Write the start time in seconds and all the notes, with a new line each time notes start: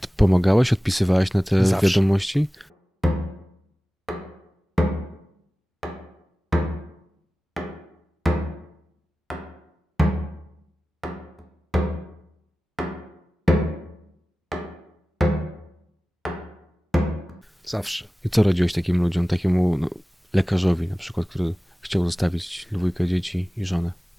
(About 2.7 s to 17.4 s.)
3.03 frame drum
4.09 frame drum
4.78 frame drum
5.83 frame drum
6.52 frame drum
7.56 frame drum
8.26 frame drum
9.30 frame drum
9.99 frame drum
11.04 frame drum
11.39 frame drum
11.74 frame drum
12.79 frame drum
13.48 frame drum
14.52 frame drum
15.21 frame drum
16.25 frame drum
16.94 frame drum
17.29 frame drum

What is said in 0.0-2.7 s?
Ty pomagałeś, odpisywałeś na te Zawsze. wiadomości?